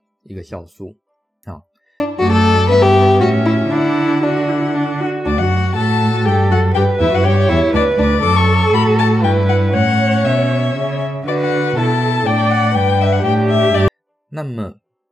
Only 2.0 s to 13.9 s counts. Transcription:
2.19 2.71 F#2 medium
2.19 2.67 A3 medium
2.19 2.31 F#4 medium
2.19 2.72 D5 medium
2.32 2.68 A4 medium
2.69 3.22 G2 medium
2.69 3.21 B3 medium
2.69 2.83 B4 medium
2.69 3.20 E5 medium
2.82 3.20 G4 medium
3.20 3.70 A2 medium
3.20 3.72 C#4 soft
3.20 3.29 F#4 medium
3.20 3.73 E5 soft
3.46 3.54 E4 medium
3.71 5.03 D3 soft
3.71 4.22 D4 soft
3.71 4.24 E4 medium
3.71 4.23 F#5 soft
4.22 4.75 D4 soft
4.22 4.50 F#4 soft
4.22 5.04 F#5 soft
4.49 4.76 E4 soft
4.75 5.02 D4 soft
5.01 5.26 F#4 soft
5.26 5.41 D2 medium
5.26 5.31 D4 medium
5.26 5.39 D5 medium
5.38 5.76 F#2 medium
5.38 5.75 F#4 medium
5.38 5.75 F#5 medium
5.75 6.28 A2 medium
5.75 6.27 F#4 soft
5.75 6.27 A4 medium
5.75 6.24 A5 medium
6.26 6.52 G2 medium
6.26 6.50 G4 medium
6.26 6.74 A4 medium
6.26 6.34 G5 soft
6.50 6.75 F#2 medium
6.50 6.59 F#4 medium
6.50 6.59 F#5 medium
6.74 6.84 G2 medium
6.74 6.84 G4 medium
6.74 7.25 B4 medium
6.74 6.82 G5 medium
6.99 7.05 E2 medium
6.99 7.11 E4 medium
6.99 7.16 E5 medium
7.12 7.26 F#2 soft
7.12 7.26 F#4 medium
7.12 7.27 F#5 medium
7.24 7.49 G2 medium
7.24 7.50 G4 medium
7.24 7.73 C#5 medium
7.24 7.49 G5 medium
7.49 7.58 E2 medium
7.49 7.73 E4 medium
7.49 7.58 E5 medium
7.73 7.82 D2 medium
7.73 7.82 D4 medium
7.73 8.22 B4 medium
7.73 7.83 D5 medium
7.98 8.22 D2 medium
7.98 8.07 D4 medium
7.98 8.24 D5 medium
8.23 8.70 F#2 medium
8.23 9.21 A4 medium
8.23 8.75 A4 medium
8.23 8.37 D6 medium
8.36 8.73 C#6 medium
8.73 9.24 A2 medium
8.73 9.25 F#4 soft
8.73 8.82 B5 medium
8.99 9.07 A5 medium
9.23 9.75 G2 medium
9.23 9.73 E4 soft
9.23 9.75 B4 medium
9.23 9.32 G5 medium
9.49 9.57 F#5 medium
9.73 10.26 A2 medium
9.73 11.04 C#4 soft
9.73 11.01 C#5 medium
9.73 10.26 F#5 medium
10.24 10.75 B2 soft
10.24 11.01 E5 medium
10.75 11.25 C#3 soft
11.26 11.75 D3 medium
11.26 11.79 F#4 soft
11.26 11.78 B4 medium
11.26 11.33 D5 medium
11.40 11.76 F#5 medium
11.76 12.24 B2 soft
11.76 12.26 E4 soft
11.76 12.27 A4 soft
11.76 12.28 A5 medium
12.25 12.76 A2 medium
12.25 12.74 D4 soft
12.25 12.74 D5 medium
12.25 12.52 G5 medium
12.50 12.76 F#5 medium
12.74 13.24 G2 medium
12.74 13.72 D4 soft
12.74 13.23 B4 soft
12.74 13.02 G5 medium
13.01 13.13 E5 medium
13.12 13.24 F#5 soft
13.24 13.72 A2 medium
13.24 13.88 G4 medium
13.24 13.32 G5 medium
13.49 13.76 E5 medium
13.73 13.88 G2 medium
13.73 13.88 D4 medium
13.73 13.88 D5 medium

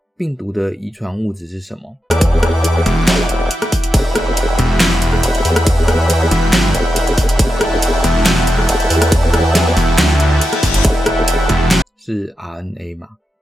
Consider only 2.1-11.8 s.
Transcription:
2.10 2.84 E2 loud
2.10 11.82 E4 medium
2.10 11.82 E5 medium
2.10 11.82 F#5 medium
2.10 11.82 G5 medium
2.10 3.93 D6 medium
2.10 cross-stick medium
2.10 closed hi-hat medium
2.21 kick loud
2.21 closed hi-hat medium
2.43 cross-stick medium
2.43 closed hi-hat soft
2.64 closed hi-hat medium
2.86 3.06 E1 loud
2.86 closed hi-hat medium
3.08 3.28 E1 medium
3.08 snare loud
3.08 clap medium
3.08 closed hi-hat medium
3.29 3.49 E1 loud
3.29 closed hi-hat medium
3.51 closed hi-hat medium
3.62 cross-stick medium
3.62 closed hi-hat soft
3.72 kick medium
3.72 open hi-hat medium
3.84 closed hi-hat medium
3.94 4.57 E1 medium
3.94 7.38 B5 medium
3.94 kick loud
3.94 closed hi-hat medium
3.94 ride medium
4.15 cross-stick medium
4.15 closed hi-hat soft
4.37 closed hi-hat medium
4.37 ride soft
4.59 5.22 E1 loud
4.59 closed hi-hat soft
4.80 snare loud
4.80 clap medium
4.80 closed hi-hat medium
4.80 ride medium
5.02 closed hi-hat soft
5.13 cross-stick medium
5.23 5.43 E1 loud
5.23 closed hi-hat medium
5.23 ride soft
5.35 closed hi-hat soft
5.45 6.30 E2 loud
5.45 open hi-hat medium
5.56 cross-stick medium
5.56 closed hi-hat medium
5.67 kick loud
5.67 closed hi-hat medium
5.67 ride medium
5.88 cross-stick medium
5.88 closed hi-hat soft
6.10 closed hi-hat medium
6.10 ride soft
6.31 6.51 E1 loud
6.31 closed hi-hat medium
6.53 6.73 G1 loud
6.53 snare loud
6.53 clap medium
6.53 closed hi-hat medium
6.53 ride medium
6.74 7.38 E1 medium
6.74 closed hi-hat medium
6.96 closed hi-hat medium
6.96 ride soft
7.07 closed hi-hat soft
7.18 kick medium
7.18 open hi-hat medium
7.29 closed hi-hat medium
7.39 8.02 E1 loud
7.39 10.83 A5 medium
7.39 kick loud
7.39 closed hi-hat medium
7.39 ride medium
7.61 cross-stick medium
7.61 closed hi-hat medium
7.82 closed hi-hat medium
7.82 ride soft
8.04 8.67 E1 loud
8.04 closed hi-hat medium
8.26 snare loud
8.26 clap medium
8.26 closed hi-hat medium
8.26 ride medium
8.47 closed hi-hat medium
8.59 cross-stick medium
8.69 8.89 E1 medium
8.69 closed hi-hat medium
8.69 ride soft
8.80 closed hi-hat soft
8.90 9.75 E2 loud
8.90 open hi-hat loud
9.02 cross-stick medium
9.02 closed hi-hat medium
9.12 kick loud
9.12 closed hi-hat medium
9.12 ride medium
9.34 cross-stick medium
9.34 closed hi-hat medium
9.55 snare medium
9.55 closed hi-hat medium
9.55 ride soft
9.77 9.97 E1 loud
9.77 open hi-hat medium
9.98 10.40 D2 loud
9.98 snare loud
9.98 clap medium
9.98 closed hi-hat medium
9.98 ride medium
9.98 reverse cymbal medium
10.20 closed hi-hat medium
10.41 closed hi-hat medium
10.41 ride soft
10.53 cross-stick medium
10.53 closed hi-hat soft
10.63 10.83 G1 loud
10.63 kick medium
10.63 open hi-hat loud
10.74 closed hi-hat medium
10.85 11.48 E1 loud
10.85 11.82 A5 medium
10.85 kick loud
10.85 closed hi-hat medium
10.85 ride medium
11.06 cross-stick medium
11.06 closed hi-hat medium
11.28 closed hi-hat medium
11.28 ride soft
11.49 11.82 E1 medium
11.49 closed hi-hat medium
11.71 snare loud
11.71 clap medium
11.71 closed hi-hat medium
11.71 ride medium

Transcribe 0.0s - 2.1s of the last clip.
病毒的遗传物质是什么？